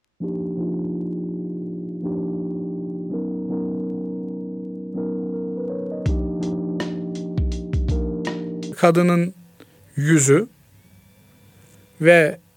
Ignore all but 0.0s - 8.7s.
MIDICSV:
0, 0, Header, 1, 3, 480
1, 0, Start_track
1, 0, Key_signature, -3, "major"
1, 0, Tempo, 731707
1, 131, Time_signature, 4, 2, 24, 8
1, 5724, End_track
2, 0, Start_track
2, 0, Title_t, "Tine electric piano"
2, 0, Program_c, 0, 4
2, 131, Note_on_c, 0, 53, 74
2, 139, Note_on_c, 0, 58, 70
2, 142, Note_on_c, 0, 62, 68
2, 147, Note_on_c, 0, 63, 65
2, 154, Note_on_c, 0, 67, 82
2, 266, Control_c, 0, 64, 127
2, 291, Note_off_c, 0, 53, 0
2, 295, Note_off_c, 0, 58, 0
2, 296, Note_off_c, 0, 62, 0
2, 299, Note_off_c, 0, 63, 0
2, 303, Note_off_c, 0, 67, 0
2, 372, Note_on_c, 0, 53, 67
2, 377, Note_on_c, 0, 58, 60
2, 382, Note_on_c, 0, 62, 57
2, 386, Note_on_c, 0, 63, 57
2, 392, Note_on_c, 0, 65, 72
2, 1030, Note_off_c, 0, 53, 0
2, 1033, Note_off_c, 0, 58, 0
2, 1035, Note_off_c, 0, 62, 0
2, 1037, Note_off_c, 0, 63, 0
2, 1040, Note_off_c, 0, 65, 0
2, 1327, Note_on_c, 0, 53, 61
2, 1331, Note_on_c, 0, 58, 65
2, 1338, Note_on_c, 0, 62, 65
2, 1345, Note_on_c, 0, 63, 62
2, 1348, Note_on_c, 0, 67, 84
2, 1809, Note_off_c, 0, 53, 0
2, 1811, Note_off_c, 0, 58, 0
2, 1815, Note_off_c, 0, 62, 0
2, 1818, Note_off_c, 0, 63, 0
2, 1820, Note_off_c, 0, 67, 0
2, 2035, Note_on_c, 0, 54, 68
2, 2043, Note_on_c, 0, 59, 66
2, 2046, Note_on_c, 0, 61, 59
2, 2054, Note_on_c, 0, 63, 59
2, 2059, Note_on_c, 0, 70, 77
2, 2060, Control_c, 0, 64, 0
2, 2180, Control_c, 0, 64, 127
2, 2203, Note_off_c, 0, 54, 0
2, 2207, Note_off_c, 0, 59, 0
2, 2209, Note_off_c, 0, 61, 0
2, 2212, Note_off_c, 0, 63, 0
2, 2215, Note_off_c, 0, 70, 0
2, 2290, Note_on_c, 0, 54, 65
2, 2296, Note_on_c, 0, 59, 62
2, 2301, Note_on_c, 0, 61, 62
2, 2306, Note_on_c, 0, 63, 67
2, 2312, Note_on_c, 0, 70, 75
2, 2949, Note_off_c, 0, 54, 0
2, 2952, Note_off_c, 0, 59, 0
2, 2955, Note_off_c, 0, 61, 0
2, 2957, Note_off_c, 0, 63, 0
2, 2960, Note_off_c, 0, 70, 0
2, 3244, Note_on_c, 0, 54, 66
2, 3250, Note_on_c, 0, 59, 63
2, 3254, Note_on_c, 0, 61, 62
2, 3262, Note_on_c, 0, 63, 65
2, 3266, Note_on_c, 0, 70, 77
2, 3494, Note_off_c, 0, 70, 0
2, 3502, Note_on_c, 0, 70, 58
2, 3637, Note_off_c, 0, 70, 0
2, 3658, Note_on_c, 0, 71, 64
2, 3728, Note_off_c, 0, 54, 0
2, 3731, Note_off_c, 0, 59, 0
2, 3733, Note_off_c, 0, 61, 0
2, 3736, Note_off_c, 0, 71, 0
2, 3737, Note_off_c, 0, 63, 0
2, 3737, Note_on_c, 0, 73, 67
2, 3874, Note_off_c, 0, 73, 0
2, 3880, Note_on_c, 0, 75, 58
2, 3974, Note_on_c, 0, 53, 78
2, 3978, Note_on_c, 0, 58, 66
2, 3979, Control_c, 0, 64, 0
2, 3984, Note_on_c, 0, 62, 72
2, 3991, Note_on_c, 0, 63, 69
2, 3995, Note_on_c, 0, 67, 86
2, 4103, Control_c, 0, 64, 127
2, 4107, Note_off_c, 0, 75, 0
2, 4133, Note_off_c, 0, 53, 0
2, 4135, Note_off_c, 0, 58, 0
2, 4138, Note_off_c, 0, 62, 0
2, 4141, Note_off_c, 0, 63, 0
2, 4143, Note_off_c, 0, 67, 0
2, 4192, Note_on_c, 0, 53, 76
2, 4199, Note_on_c, 0, 58, 68
2, 4203, Note_on_c, 0, 62, 55
2, 4209, Note_on_c, 0, 63, 62
2, 4214, Note_on_c, 0, 67, 66
2, 4860, Note_off_c, 0, 53, 0
2, 4864, Note_off_c, 0, 58, 0
2, 4866, Note_off_c, 0, 62, 0
2, 4869, Note_off_c, 0, 63, 0
2, 4871, Note_off_c, 0, 67, 0
2, 5168, Note_on_c, 0, 53, 72
2, 5174, Note_on_c, 0, 58, 70
2, 5178, Note_on_c, 0, 62, 66
2, 5186, Note_on_c, 0, 63, 63
2, 5191, Note_on_c, 0, 70, 82
2, 5650, Note_off_c, 0, 53, 0
2, 5653, Note_off_c, 0, 58, 0
2, 5655, Note_off_c, 0, 62, 0
2, 5658, Note_off_c, 0, 63, 0
2, 5661, Note_off_c, 0, 70, 0
2, 5724, End_track
3, 0, Start_track
3, 0, Title_t, "Drums"
3, 3974, Note_on_c, 9, 36, 101
3, 3974, Note_on_c, 9, 42, 71
3, 4039, Note_off_c, 9, 36, 0
3, 4040, Note_off_c, 9, 42, 0
3, 4215, Note_on_c, 9, 42, 61
3, 4281, Note_off_c, 9, 42, 0
3, 4461, Note_on_c, 9, 37, 90
3, 4461, Note_on_c, 9, 42, 79
3, 4526, Note_off_c, 9, 37, 0
3, 4527, Note_off_c, 9, 42, 0
3, 4692, Note_on_c, 9, 42, 59
3, 4757, Note_off_c, 9, 42, 0
3, 4838, Note_on_c, 9, 36, 93
3, 4904, Note_off_c, 9, 36, 0
3, 4931, Note_on_c, 9, 42, 69
3, 4996, Note_off_c, 9, 42, 0
3, 5072, Note_on_c, 9, 36, 89
3, 5078, Note_on_c, 9, 42, 46
3, 5138, Note_off_c, 9, 36, 0
3, 5143, Note_off_c, 9, 42, 0
3, 5172, Note_on_c, 9, 36, 90
3, 5178, Note_on_c, 9, 42, 64
3, 5237, Note_off_c, 9, 36, 0
3, 5244, Note_off_c, 9, 42, 0
3, 5411, Note_on_c, 9, 42, 72
3, 5425, Note_on_c, 9, 37, 92
3, 5476, Note_off_c, 9, 42, 0
3, 5491, Note_off_c, 9, 37, 0
3, 5659, Note_on_c, 9, 42, 64
3, 5724, Note_off_c, 9, 42, 0
3, 5724, End_track
0, 0, End_of_file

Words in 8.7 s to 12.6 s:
kadının yüzü ve